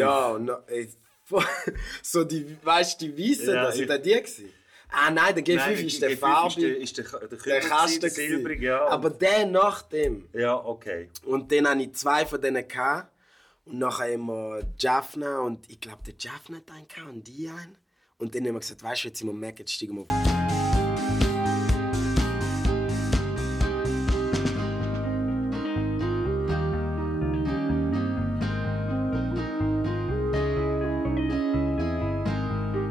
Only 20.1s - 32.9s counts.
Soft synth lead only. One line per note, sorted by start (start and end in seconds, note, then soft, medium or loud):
20.10 20.26 G#5 loud
20.27 20.52 G#5 loud
20.51 22.42 G5 loud
25.04 25.54 C4 medium
25.53 26.04 D#4 medium
26.02 26.27 F4 medium
26.26 26.97 G4 medium
26.98 27.48 D#4 medium
27.46 27.97 C#4 medium
27.96 28.31 C4 medium
28.90 29.32 C4 medium
29.31 29.40 F4 medium
29.39 29.88 D#4 medium
29.87 30.12 F4 medium
30.10 30.85 G#4 loud
30.84 31.09 E4 medium
31.08 31.31 D#4 medium
31.32 31.81 C#4 medium
31.80 32.15 C4 medium
32.74 32.85 G4 loud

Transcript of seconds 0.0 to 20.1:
Ja, und noch, ey, so die, weißt du, die weißen, Ja, da, sind das die gewesen? Ah nein, der G5 Nein, ist der der G5 Farbe, Ist der, ist der, der, Kasten silbrig, ja. Aber der nach dem. ja, okay. Und dann hatte ich zwei von denen. Gehabt. Und nachher haben wir Jaffna und ich glaube, der Jaffna hat einen und die einen. Und dann haben wir gesagt, weißt du, jetzt sind wir Mac, jetzt steigen wir auf